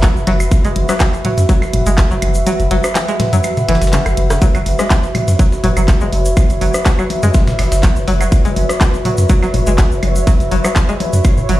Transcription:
Already playing: F#4 B4 E5
0.03 F#3, kick, snare, clap, closed hi-hat, high tom, shaker
0.16 F#1, shaker
0.27 F#1 F#3, snare, closed hi-hat, high tom
0.40 E1, closed hi-hat, high woodblock, shaker
0.51 kick, closed hi-hat, high tom, shaker
0.65 F#1 G#3, closed hi-hat, shaker
0.76 F#1, closed hi-hat, high tom
0.89 F#3, cross-stick, snare, closed hi-hat, shaker
0.99 kick, snare, clap, closed hi-hat, high tom, high woodblock, shaker
1.13 closed hi-hat, shaker
1.25 F#3, closed hi-hat, mid tom, high tom
1.38 F#2, snare, closed hi-hat, shaker
1.49 F#3, kick, closed hi-hat, high tom, shaker
1.62 snare, high woodblock, shaker
1.73 F#1, closed hi-hat, mid tom, high tom
1.86 F#1 G#3, closed hi-hat, shaker
1.98 kick, snare, clap, closed hi-hat, high tom, shaker
2.11 F#1 F#3, shaker
2.22 F#1, closed hi-hat, high tom, high woodblock
2.34 E1, closed hi-hat, shaker
2.47 F#3, closed hi-hat, high tom, shaker
2.60 F#1, closed hi-hat, shaker
2.71 F#1 F#3, closed hi-hat, high tom
2.84 cross-stick, closed hi-hat, high woodblock, shaker
2.95 snare, clap, closed hi-hat, high tom, shaker
3.08 G#3, closed hi-hat, shaker
3.20 snare, closed hi-hat, mid tom, high tom
3.33 F#2 F#3, closed hi-hat, shaker
3.43 closed hi-hat, high tom, high woodblock, shaker
3.57 snare, closed hi-hat, mid tom, shaker
3.68 F#1 E3, snare, closed hi-hat, high tom
3.75 snare, closed hi-hat
3.82 F#1, snare, closed hi-hat, shaker
3.87 snare, closed hi-hat
3.93 C#3, snare, clap, closed hi-hat, high tom, shaker
4.06 F#1, cross-stick, closed hi-hat, high woodblock, shaker
4.17 F#1, closed hi-hat, high tom
4.30 E1 C#3, cross-stick, snare, closed hi-hat, shaker
4.42 F#3 C#5, kick, closed hi-hat, high tom, shaker
4.55 F#1 F#3, closed hi-hat, high woodblock, shaker
4.66 F#1, closed hi-hat, open hi-hat, high tom
4.79 G#3, cross-stick, snare, closed hi-hat, shaker
4.90 kick, snare, clap, closed hi-hat, high tom, shaker
5.03 closed hi-hat, shaker
5.15 closed hi-hat, mid tom, open hi-hat, high tom, high woodblock
5.28 F#2, snare, closed hi-hat, shaker
5.39 F#3, kick, closed hi-hat, high tom, shaker
5.52 snare, shaker
5.64 F#1 F#3, closed hi-hat, mid tom, open hi-hat, high tom
5.77 F#1 F#3, closed hi-hat, high woodblock, shaker
5.88 kick, snare, clap, closed hi-hat, high tom, shaker
6.01 F#1 G#3, shaker
6.12 F#1, closed hi-hat, open hi-hat, high tom
6.25 E1, closed hi-hat, shaker
6.37 kick, closed hi-hat, high tom, high woodblock, shaker
6.50 F#1, closed hi-hat, shaker
6.61 F#1 F#3, closed hi-hat, open hi-hat, high tom
6.74 cross-stick, closed hi-hat, shaker
6.86 F#3, kick, snare, clap, closed hi-hat, high tom, shaker
6.99 F#3, high woodblock, shaker
7.10 closed hi-hat, open hi-hat, high tom
7.23 F#2 G#3, snare, closed hi-hat, shaker
7.34 kick, snare, closed hi-hat, high tom, shaker
7.47 snare, closed hi-hat, mid tom, shaker
7.59 F#1, snare, closed hi-hat, open hi-hat, high tom, high woodblock
7.72 F#1, snare, closed hi-hat, shaker
7.83 F#3, kick, snare, clap, closed hi-hat, high tom, shaker
7.96 F#1, shaker
8.08 F#1 F#3, snare, closed hi-hat, open hi-hat, high tom
8.21 E1 F#3, closed hi-hat, high woodblock, shaker
8.32 kick, closed hi-hat, high tom, shaker
8.45 F#1 G#3, closed hi-hat, shaker
8.56 F#1, closed hi-hat, open hi-hat, high tom
8.69 cross-stick, snare, closed hi-hat, shaker
8.81 kick, snare, clap, closed hi-hat, high tom, high woodblock, shaker
8.94 closed hi-hat, shaker
9.05 F#3, closed hi-hat, mid tom, open hi-hat, high tom
9.17 F#2, snare, closed hi-hat, shaker
9.29 F#3, kick, closed hi-hat, high tom, shaker
9.43 F#3, snare, high woodblock, shaker
9.54 F#1, closed hi-hat, mid tom, open hi-hat, high tom
9.67 F#1 G#3, closed hi-hat, shaker
9.78 kick, snare, clap, closed hi-hat, high tom, shaker
9.91 F#1, shaker
10.03 F#1, closed hi-hat, open hi-hat, high tom, high woodblock
10.16 E1, closed hi-hat, shaker
10.27 F#3, kick, closed hi-hat, high tom, shaker
10.40 F#1, closed hi-hat, shaker
10.51 F#1 F#3, closed hi-hat, open hi-hat, high tom
10.64 F#3, cross-stick, closed hi-hat, high woodblock, shaker
10.76 kick, snare, clap, closed hi-hat, high tom, shaker
10.89 G#3, closed hi-hat, shaker
11.00 closed hi-hat, open hi-hat, high tom
11.13 F#2, snare, closed hi-hat, shaker
11.24 kick, closed hi-hat, high tom, high woodblock, shaker
11.37 mid tom, shaker
11.49 F#1 F#3, closed hi-hat, open hi-hat, high tom

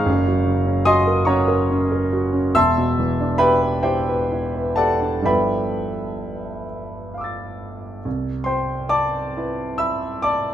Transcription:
Already playing: F5 A#5 C#6 F6
0.05 F#1 F#2
0.27 F#3
0.45 C#3
0.66 C#4
0.85 F#4 D#5 G#5 C6 D#6
1.07 A#4
1.25 C#4 C#5 F#5 A#5 C#6
1.48 A#4
1.70 C#4
1.92 A#4
2.13 F#4
2.33 C#4
2.55 E1 E2 E5 A5 C6 E6
2.78 B2
2.99 E3
3.20 D4
3.38 G4 B4 E5 G5 B5
3.62 B4
3.83 E4 G4 C5 E5 G5
4.09 B4
4.32 E4
4.56 B4
4.76 G4 A4 D5 F#5 A5
5.01 D4
5.22 G1 G2 F3 D4 E4 B4 E5 G5 B5
5.26 A4
7.14 F5 D6
7.21 E6 A6
8.05 C2
8.44 C5 G5 C6
8.89 D5 A5 D6
9.37 E4 B4
9.78 E5 B5 E6
10.22 D5 A5 D6

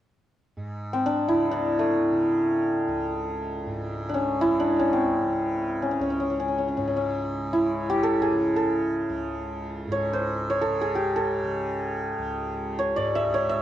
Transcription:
0.57 G#2
0.93 C4
1.06 D4
1.28 E4
1.34 C#3
1.51 D4
1.79 A3
2.12 C#3
2.88 C#2
3.66 G#2
4.09 D4
4.14 C#4
4.41 C#3 E4
4.60 D4
4.79 C#4
4.93 C4
5.21 C#3
5.82 C#4
5.91 C#4
5.99 C#2 C#4
6.10 C#4
6.20 C#4
6.30 C#4
6.40 C#4
6.48 C#4
6.58 C#4
6.68 C#4
6.77 G#2 C#4
6.88 C#4
6.97 C#4
7.53 C#3 E4
7.90 G4
8.03 A4
8.22 G#4
8.31 C#3
8.56 A4
9.09 C#2
9.87 G#2
9.92 C#5
10.13 C5
10.50 C#5
10.61 A4
10.66 C#3
10.81 G#4
10.95 G4
11.16 A4
11.43 C#3
12.19 C#2
12.79 C#5
12.96 G#2 D5
13.15 E5
13.34 C#5
13.49 E5

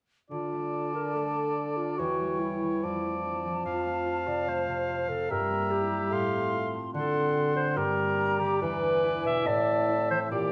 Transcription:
0.30 D3 F4 D5 A5
0.53 A3
0.73 A4
0.95 D4 A#4
1.15 A3 A4
1.36 D4
1.57 A4
1.77 D4 F4
1.97 E2 E3 F#4 C#5 G5
2.20 G3
2.40 E4
2.62 E3
2.83 F2 F3 D5 A5
3.05 A3
3.25 D4
3.45 F3
3.65 F2 F4 F5
3.86 A3
4.06 F4
4.27 C3 D5
4.48 A3 C5
4.68 C3
4.89 F4
5.09 C3 A4
5.29 G2 G3 A#4 E5 A#5
5.50 A#3
5.71 E4 G4
5.91 G3
6.11 A2 A3 F5 C6
6.32 C4
6.53 F4
6.74 A3
6.94 D3 A4 F#5 C6
7.15 C4
7.36 F#4
7.56 A3 C5
7.76 G2 G3 A#4 D5 A#5
7.98 A#3
8.19 D4
8.40 D3 G4
8.61 E2 E3 B4 G#5
8.83 D4
9.04 E4
9.25 B2 E5
9.46 A2 D5 E5 A5
9.67 C4
9.89 E4
10.10 E3 C5
10.31 A#2 G4 D5 G5

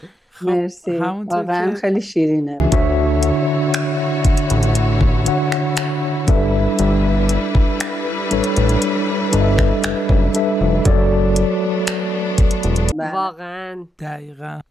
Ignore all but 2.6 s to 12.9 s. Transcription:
Already playing: E3 D4 F#4 G#4 E5
2.71 D2 D3 D4 E4 F#4 C#5 E5, kick, closed hi-hat
3.23 closed hi-hat
3.74 finger snap, closed hi-hat
4.25 A1, kick, closed hi-hat
4.37 closed hi-hat
4.50 A1, closed hi-hat
4.63 closed hi-hat
4.75 closed hi-hat
5.01 kick
5.25 D3 D4 F#4 C#5 F#5, closed hi-hat
5.52 finger snap
5.77 finger snap, closed hi-hat
6.27 G1 G3 D4 A4 B4 E5, kick, closed hi-hat
6.79 G1, closed hi-hat
7.29 closed hi-hat
7.55 kick
7.80 finger snap, closed hi-hat
8.31 A1 G3 D4 A4 B4 C#5, closed hi-hat
8.44 closed hi-hat
8.57 A1, closed hi-hat
8.69 closed hi-hat
8.82 closed hi-hat
9.32 G1 G3 D4 A4 B4 D#5, closed hi-hat
9.41 E5
9.58 finger snap, kick
9.84 F#1, finger snap, closed hi-hat
10.09 F#1, kick
10.34 G3 D4 A4 B4 E5, closed hi-hat
10.61 F1
10.84 F#1 F#3 A3 B3 D4 F#4 A4 C#5 D5, kick, closed hi-hat
11.36 closed hi-hat
11.87 finger snap, closed hi-hat
12.38 E1, kick, closed hi-hat
12.51 closed hi-hat
12.63 E1, closed hi-hat
12.76 closed hi-hat
12.89 closed hi-hat

